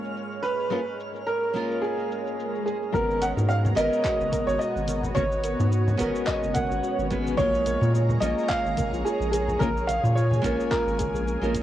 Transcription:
Already playing: nylon-string guitar G#3 A#3 C#4 F4 A#4, analog synth pad G#3 G#4 C#5, synth texture F6
0.04 cabasa
0.17 cabasa
0.32 cabasa
0.42 grand piano B4, cabasa
0.60 cabasa
0.70 nylon-string guitar G#3 A#3 C#4 F4 A#4, analog synth pad A#4, cabasa
0.87 cabasa
1.00 cabasa
1.16 cabasa
1.26 grand piano A#4, cabasa
1.43 cabasa
1.53 nylon-string guitar G#3 A#3 C#4 F4 A#4, cabasa
1.71 cabasa
1.81 grand piano G#4, swell, cabasa
1.99 cabasa
2.11 cabasa
2.27 cabasa
2.40 cabasa
2.55 cabasa
2.66 grand piano G#4, cabasa
2.83 cabasa
2.92 analog synth bass G#1, nylon-string guitar G#3 B3 C#4 A#4, analog synth pad B3 F#4 C#5 A#5, synth arpeggio sound F#4, grand piano A#4, kick, high conga, cabasa
3.11 cabasa
3.21 synth arpeggio sound A#4, grand piano F#5, closed hi-hat, muted conga, cabasa
3.37 analog synth bass G#2, synth arpeggio sound F#4, low conga, cabasa
3.49 synth arpeggio sound F#4, grand piano F5, cabasa
3.65 high conga, low conga, cabasa
3.75 analog synth bass G#1, nylon-string guitar G#3 B3 C#4 A#4, synth arpeggio sound A#4, grand piano D#5, closed hi-hat, cabasa
3.93 cabasa
4.05 synth arpeggio sound F#4, kick, clap, cabasa
4.21 analog synth bass F#1, cabasa
4.33 synth arpeggio sound A#4, kick, closed hi-hat, high conga, cabasa
4.47 analog synth bass G#1, synth arpeggio sound F#4, grand piano C#5, cabasa
4.59 synth arpeggio sound F#4, grand piano D#5, cabasa
4.76 analog synth bass G#1, cabasa
4.88 synth arpeggio sound A#4, closed hi-hat, muted conga, cabasa
5.04 low conga, cabasa
5.15 analog synth bass G#1, nylon-string guitar G#3 B3 C#4 F#4 A#4, synth arpeggio sound F#4, grand piano C#5, kick, high conga, cabasa
5.32 cabasa
5.44 synth arpeggio sound A#4, closed hi-hat, cabasa
5.59 analog synth bass G#2, synth arpeggio sound F#4, low conga, cabasa
5.72 synth arpeggio sound F#4, cabasa
5.88 high conga, low conga, cabasa
5.97 analog synth bass G#1, nylon-string guitar G#3 B3 C#4 F#4 A#4, synth arpeggio sound A#4, kick, closed hi-hat, cabasa
6.15 cabasa
6.27 synth arpeggio sound F#4, grand piano D#5, kick, clap, cabasa
6.43 analog synth bass F#1, cabasa
6.54 synth arpeggio sound A#4, grand piano F#5, kick, closed hi-hat, high conga, cabasa
6.71 analog synth bass G#1, synth arpeggio sound F#4, muted conga, cabasa
6.83 synth arpeggio sound F#4, cabasa
6.98 analog synth bass G#1, cabasa
7.10 nylon-string guitar G#3 B3 C#4 F#4 B4, synth arpeggio sound A#4, kick, closed hi-hat, cabasa
7.27 muted conga, cabasa
7.37 analog synth bass A#1, nylon-string guitar G#3 A#3 C#4 F4 A#4, synth arpeggio sound F4, analog synth pad G#4 A#5, grand piano C#5, kick, high conga, cabasa
7.55 cabasa
7.66 synth arpeggio sound A#4, closed hi-hat, muted conga, cabasa
7.81 analog synth bass A#2, synth arpeggio sound F4, low conga, cabasa
7.94 synth arpeggio sound F4, cabasa
8.09 high conga, low conga, cabasa
8.20 analog synth bass A#1, nylon-string guitar G#3 A#3 C#4 F4 A#4, synth arpeggio sound A#4, grand piano D#5, closed hi-hat, cabasa
8.38 cabasa
8.49 synth arpeggio sound F4, grand piano F5, kick, clap, cabasa
8.65 analog synth bass G#1, cabasa
8.77 synth arpeggio sound A#4, kick, closed hi-hat, high conga, cabasa
8.93 analog synth bass A#1, synth arpeggio sound F4, cabasa
9.05 synth arpeggio sound F4, grand piano G#4, cabasa
9.20 analog synth bass A#1, cabasa
9.32 grand piano G#4, synth arpeggio sound A#4, closed hi-hat, muted conga, cabasa
9.48 low conga, cabasa
9.59 analog synth bass A#1, nylon-string guitar G#3 A#3 C#4 F4 A#4, synth arpeggio sound F4, grand piano A#4, analog synth pad G#5, kick, high conga, cabasa
9.77 cabasa
9.87 synth arpeggio sound A#4, grand piano F5, closed hi-hat, muted conga, cabasa
10.03 analog synth bass A#2, synth arpeggio sound F4, low conga, cabasa
10.15 synth arpeggio sound F4, grand piano C#5, cabasa
10.31 high conga, low conga, cabasa
10.42 analog synth bass A#1, nylon-string guitar G#3 A#3 C#4 F4 A#4, synth arpeggio sound A#4, kick, closed hi-hat, cabasa
10.60 cabasa
10.71 synth arpeggio sound F4, grand piano A#4, kick, clap, cabasa
10.87 analog synth bass G#1, cabasa
10.99 synth arpeggio sound G#4, kick, closed hi-hat, high conga, cabasa
11.14 analog synth bass A#1, synth arpeggio sound G#4, muted conga, cabasa
11.27 synth arpeggio sound A#4, cabasa
11.42 analog synth bass A#1, nylon-string guitar G#3 A#3 C#4 F4 A#4, cabasa
11.55 synth arpeggio sound F5, kick, closed hi-hat, cabasa

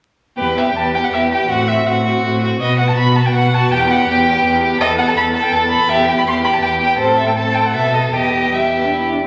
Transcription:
0.37 cello E2, viola B3, violin G4 B4
0.56 viola B3, violin G4 E5
0.67 violin G5
0.74 cello E2, viola B3, violin G4 A5
0.94 viola B3, violin G4 G5
1.04 violin F#5
1.13 cello E2, viola B3, violin G4 E5
1.32 viola B3, violin G4 G5
1.50 cello A2, viola C4, violin F#4 F#5
1.67 viola C4, violin F#4 E5
1.86 cello A2, viola C4, violin F#4 F#5
2.04 viola C4, violin F#4
2.23 cello A2, viola C4, violin F#4
2.41 viola C4, violin F#4
2.60 cello B2, viola B3, violin F#4 D#5
2.78 viola B3, violin F#4 F#5
2.89 violin A5
2.97 cello B2, viola B3, violin F#4 B5
3.15 viola B3, violin F#4 A5
3.26 violin G5
3.33 cello B2, viola B3, violin F#4 F#5
3.52 viola B3, violin F#4 A5
3.71 cello E2, viola B3, violin G4 G5
3.89 viola B3, violin G4 F#5
4.07 cello E2, viola B3, violin G4 G5
4.26 viola B3, violin G4
4.45 cello E2, viola B3, violin G4
4.63 viola B3, violin G4
4.81 cello E2, viola B3, violin A4 D#5
4.98 viola B3, violin A4 F#5
5.08 violin A5
5.17 cello E2, viola B3, violin A4 B5
5.35 viola B3, violin A4 A5
5.44 violin G5
5.52 cello E2, viola B3, violin A4 A5
5.71 viola B3, violin A4 B5
5.89 cello E2, viola B3, violin G4 E5
6.08 viola B3, violin G4 G5
6.18 violin B5
6.27 cello E2, viola B3, violin G4 C6
6.44 viola B3, violin G4 B5
6.53 violin A5
6.62 cello E2, viola B3, violin G4 G5
6.80 viola B3, violin G4 G5
6.98 cello A2, viola C4, violin A4 C5
7.17 violin E5
7.27 violin G5
7.35 viola C4, violin A4 A5
7.55 violin G5
7.66 violin F#5
7.74 cello B2, viola B3, violin A4 E5
7.93 violin D#5
8.13 cello E2, viola B3, violin G4 D#5
8.53 viola G3, violin G4 E5
8.73 viola B3
8.84 viola D4
8.93 viola E4
9.12 viola D4
9.23 viola C4

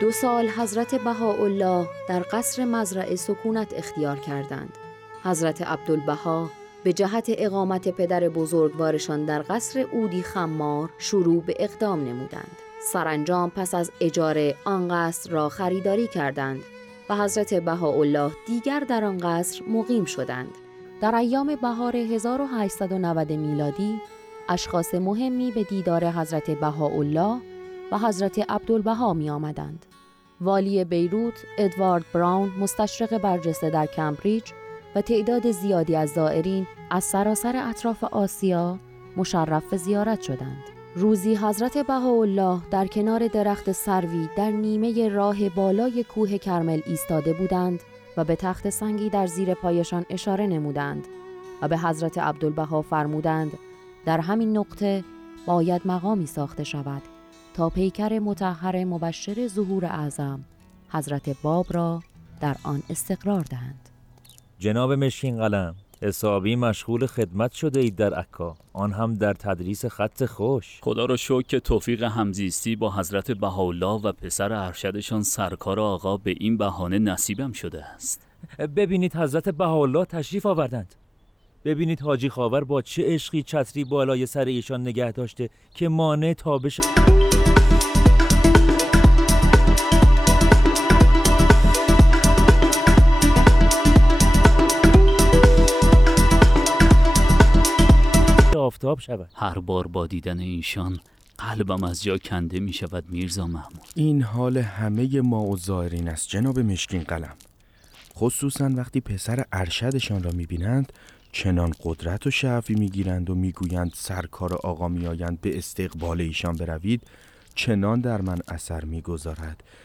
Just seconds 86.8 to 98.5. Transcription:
Already playing: string section D4 G4 E5 B5, synth drone E4
86.82 closed hi-hat, ride, cabasa
86.96 fm bass E1, synth pluck E4, percussion blips, cabasa
87.07 synth pluck G4, kick, ride, cabasa
87.21 claves
87.31 fm bass E1, synth pluck B4, closed hi-hat, ride, percussion blips, cabasa
87.46 fm bass D1, synth pluck E4, cabasa
87.56 kick, cross-stick, snare, open hi-hat, cabasa
87.70 fm bass E1, synth pluck E4
87.81 closed hi-hat, ride, cabasa
87.95 fm bass E1, closed hi-hat, cabasa
88.06 synth pluck B4, kick, ride, cabasa
88.20 synth pluck E4, snare, percussion blips
88.30 fm bass E1, closed hi-hat, ride, cabasa
88.44 fm bass E1, synth pluck E4, closed hi-hat, ride, cabasa
88.55 kick, cross-stick, snare, ride, cabasa, claves
88.69 snare, percussion blips
88.79 synth pluck B4, closed hi-hat, ride, cabasa
88.93 fm bass E1, synth pluck E4, snare, cabasa, percussion blips
89.04 kick, ride, cabasa
89.18 synth pluck E4
89.29 fm bass E1, closed hi-hat, ride, cabasa
89.42 fm bass D1, ride, cabasa
89.53 synth pluck B4, kick, cross-stick, snare, ride, cabasa
89.67 fm bass E1, synth pluck E4
89.77 snare, closed hi-hat, ride, cabasa
89.92 fm bass E1, synth pluck E4, snare, closed hi-hat, cabasa, claves
90.02 kick, ride, cabasa
90.17 ride
90.27 fm bass E1, synth pluck B4, closed hi-hat, ride, cabasa
90.41 fm bass E1, synth pluck E4, closed hi-hat, cabasa
90.52 kick, cross-stick, snare, ride, cabasa
90.66 synth pluck E4, percussion blips
90.75 closed hi-hat, ride, cabasa
90.90 fm bass E1, percussion blips, cabasa
91.00 synth pluck B4, kick, ride, cabasa
91.15 synth pluck E4
91.25 fm bass E1, closed hi-hat, ride, percussion blips, cabasa, claves
91.39 fm bass D1, synth pluck E4, cabasa
91.49 kick, cross-stick, snare, open hi-hat, cabasa
91.64 fm bass E1
91.74 synth pluck B4, closed hi-hat, ride, cabasa
91.88 fm bass E1, synth pluck E4, closed hi-hat, cabasa
91.99 kick, ride, cabasa
92.13 synth pluck E4, snare, percussion blips
92.24 fm bass E1, closed hi-hat, ride, cabasa
92.37 fm bass E1, closed hi-hat, ride, percussion blips, cabasa
92.48 synth pluck B4, kick, cross-stick, snare, ride, cabasa
92.62 synth pluck E4, snare, percussion blips, claves
92.72 closed hi-hat, ride, cabasa
92.87 fm bass E1, synth pluck E4, snare, cabasa, percussion blips
92.98 kick, ride, cabasa
93.22 fm bass E1, synth pluck D4, closed hi-hat, ride, cabasa
93.36 fm bass D1, synth pluck B3, ride, cabasa
93.47 synth pluck B4, kick, cross-stick, snare, ride, cabasa
93.61 fm bass E1, synth pluck E4
93.71 snare, closed hi-hat, ride, cabasa
93.85 fm bass E1, synth pluck D4, snare, closed hi-hat, cabasa
93.96 kick, ride, cabasa
94.10 synth pluck E4, ride
94.20 fm bass E1, closed hi-hat, ride, cabasa
94.34 fm bass E1, closed hi-hat, cabasa
94.44 synth pluck E5, kick, cross-stick, snare, ride, cabasa
94.59 synth pluck E4, percussion blips
94.70 closed hi-hat, ride, cabasa
94.84 fm bass E1, synth pluck E4, percussion blips, cabasa
94.93 synth pluck G4, kick, ride, cabasa
95.08 claves
95.19 fm bass E1, synth pluck E5, closed hi-hat, ride, percussion blips, cabasa
95.33 fm bass D1, synth pluck E4 B4, cabasa
95.43 synth pluck B4, kick, cross-stick, snare, open hi-hat, cabasa
95.57 fm bass E1, synth pluck E4
95.68 closed hi-hat, ride, cabasa
95.82 fm bass E1, closed hi-hat, cabasa
95.92 synth pluck E5, kick, ride, cabasa
96.07 synth pluck E4, snare, percussion blips
96.17 fm bass E1, closed hi-hat, ride, cabasa
96.31 fm bass E1, synth pluck E4, closed hi-hat, ride, cabasa
96.42 kick, cross-stick, snare, ride, cabasa, claves
96.56 snare, percussion blips
96.66 synth pluck E5, closed hi-hat, ride, cabasa
96.80 fm bass E1, synth pluck E4, snare, cabasa, percussion blips
96.91 kick, ride, cabasa
97.05 synth pluck E4
97.16 fm bass E1, closed hi-hat, ride, cabasa
97.29 fm bass D1, ride, cabasa
97.40 synth pluck E5, kick, cross-stick, snare, ride, cabasa
97.54 fm bass E1, synth pluck E4
97.65 snare, closed hi-hat, ride, cabasa
97.79 fm bass E1, synth pluck E4, snare, closed hi-hat, cabasa, claves
97.89 kick, ride, cabasa
98.03 ride
98.14 fm bass E1, synth pluck E5, closed hi-hat, ride, cabasa
98.28 fm bass E1, synth pluck E4, closed hi-hat, cabasa
98.38 kick, cross-stick, snare, ride, cabasa

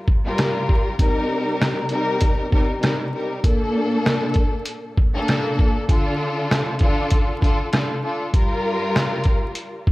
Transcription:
0.08 kick
0.25 string section G2 G3 F4 A#4
0.38 cross-stick, snare, closed hi-hat
0.69 kick
0.98 string section C3 G3 D#4 A#4, kick, closed hi-hat
1.61 cross-stick, snare, closed hi-hat
1.89 string section C3 G3 D#4 A#4, closed hi-hat
2.21 kick, closed hi-hat
2.51 string section C3 G3 D#4 A#4, kick
2.79 string section C3 G3 D#4 A#4, closed hi-hat
2.84 cross-stick, snare
3.12 string section C3 G3 D#4 A#4
3.43 string section A#2 A#3 D4 A4, kick, closed hi-hat
4.06 cross-stick, snare, closed hi-hat
4.34 kick, closed hi-hat
4.66 closed hi-hat
4.97 kick
5.14 string section A#2 A#3 D4 A4
5.28 cross-stick, snare, closed hi-hat
5.59 kick
5.88 string section D3 D4 F4 A4, kick, closed hi-hat
6.51 cross-stick, snare, closed hi-hat
6.79 string section D3 D4 F4 A4, kick, closed hi-hat
7.10 kick, closed hi-hat
7.40 string section D3 D4 F4 A4, kick, closed hi-hat
7.72 string section D3 D4 F4 A4, cross-stick, snare, closed hi-hat
8.02 string section D3 D4 F4 A4
8.32 string section G2 G3 F4 A#4, kick, closed hi-hat
8.96 cross-stick, snare, closed hi-hat
9.24 kick, closed hi-hat
9.55 closed hi-hat
9.87 kick

